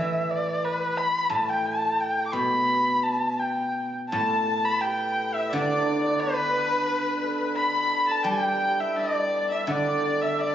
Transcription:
Already playing: A2 E3 E5
0.31 D5
0.64 B4
0.97 B5
1.30 A2 A5
1.49 G5
1.66 A5
2.00 G5
2.26 D6
2.33 B2 B5
3.04 A5
3.39 G5
4.10 A2 A4 A5
4.19 A4
4.26 A4
4.33 A4
4.40 A4
4.47 A4
4.64 B4 B5
4.81 G4 G5
5.34 E4 E5
5.52 D3 D4 D5
5.61 D4
5.68 D4
5.77 D4
5.83 D4
5.91 D4
5.98 D4
6.04 D4 D5
6.19 B3 B4
7.17 B4
7.23 A4
7.56 B4 B5
8.07 A4 A5
8.24 G3 G4 G5
8.32 G4
8.41 G4
8.48 G4
8.58 G4
8.65 G4
8.80 E4 E5
8.96 D4 D5
9.49 E4 E5
9.67 D3 D4 D5
9.71 D5
10.21 E4 E5
10.38 D4 D5

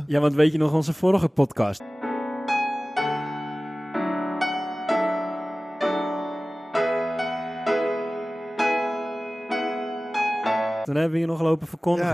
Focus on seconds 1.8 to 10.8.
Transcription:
Already playing: A2 B3 C#4 A4 B4 C#5 E5 A5
2.01 B3 C#4 A4
2.48 G#5
2.97 D2 A4 F#5
3.94 F#3 D4 E4
4.41 F#5
4.89 F#3 D4 E4 A4 E5
5.81 F#3 D4 E4 F#4 A4 D5
6.74 E2 G#4 B4 E5
7.19 F#5
7.66 G#3 B3 E4 G#4 B4 E5
8.58 G#3 B3 E4 B4 E5 G#5
9.49 G#3 B3 E4 F#5
10.14 G#5
10.43 A2 C#5 E5 A5

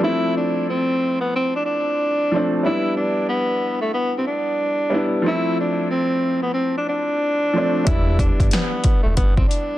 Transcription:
0.00 F3 A3 C4 E4
0.04 E4
0.37 D4
0.69 C4
1.21 B3
1.35 C4
1.56 D4
1.66 D4
2.31 F3 A3 C4
2.36 D4
2.63 G3 B3 D4 E4
2.67 E4
2.97 D4
3.29 B3
3.81 A3
3.94 B3
4.18 C4
4.27 D4
4.90 G3 B3 D4
4.94 E4
5.22 F3 A3 C4
5.26 E4
5.60 D4
5.91 C4
6.42 B3
6.54 C4
6.77 D4
6.89 D4
7.53 F3 A3 C4
7.58 D4
7.85 E1 G3 B3 D4 E4, kick, closed hi-hat
7.89 E4
8.19 D4, kick, closed hi-hat
8.40 G1, kick, closed hi-hat
8.51 B3, snare, closed hi-hat
8.84 kick, closed hi-hat
9.03 E1 A3
9.17 G1 B3, kick, closed hi-hat
9.37 C4, kick
9.48 D4, closed hi-hat

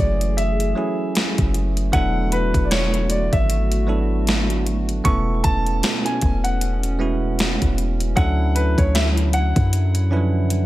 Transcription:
Already playing: E3 F#3 A3 C#4 E4 G#4
0.00 F#1 D5
0.21 closed hi-hat
0.37 E5, closed hi-hat
0.60 closed hi-hat
0.75 F#3 A3 C#4 E4 G#4
1.15 snare, closed hi-hat
1.38 F#1, kick, closed hi-hat
1.54 closed hi-hat
1.77 closed hi-hat
1.92 E1 D3 F#3 B3 D4 E4 F#4 A4 F#5, kick, closed hi-hat
2.32 B4, closed hi-hat
2.54 E1, kick, closed hi-hat
2.65 D5
2.71 C#5, snare, closed hi-hat
2.94 closed hi-hat
3.10 D5, closed hi-hat
3.33 G#1 E5, kick, closed hi-hat
3.50 closed hi-hat
3.72 closed hi-hat
3.87 F#3 B3 D4 E4 A4
4.27 snare, closed hi-hat
4.50 closed hi-hat
4.66 closed hi-hat
4.89 closed hi-hat
5.04 E1 B2 A3 B3 C#4 E4 A4 C#6, kick, closed hi-hat
5.44 E1 A5, kick, closed hi-hat
5.67 closed hi-hat
5.83 snare, closed hi-hat
6.05 G#5, closed hi-hat
6.21 E1, kick, closed hi-hat
6.44 F#5, closed hi-hat
6.61 closed hi-hat
6.83 closed hi-hat
6.99 G#3 B3 C#4 E4 F#4
7.39 snare, closed hi-hat
7.62 E1, kick, closed hi-hat
7.78 closed hi-hat
8.00 closed hi-hat
8.16 D2 D3 F#3 C#4 D4 E4 A4 F#5, kick, closed hi-hat
8.55 B4, closed hi-hat
8.78 D2 C#5, kick, closed hi-hat
8.95 E5, snare, closed hi-hat
9.17 closed hi-hat
9.33 F#5, closed hi-hat
9.56 F#2, kick, closed hi-hat
9.73 closed hi-hat
9.95 closed hi-hat
10.10 F3 C#4 D4 E4 B4
10.17 F#3
10.50 closed hi-hat

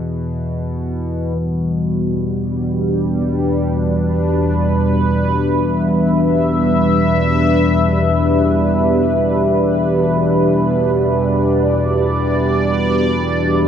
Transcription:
Already playing: E2 B2
1.38 E2 B2 G3
2.41 D4
3.04 B4
5.42 E5
10.93 D5

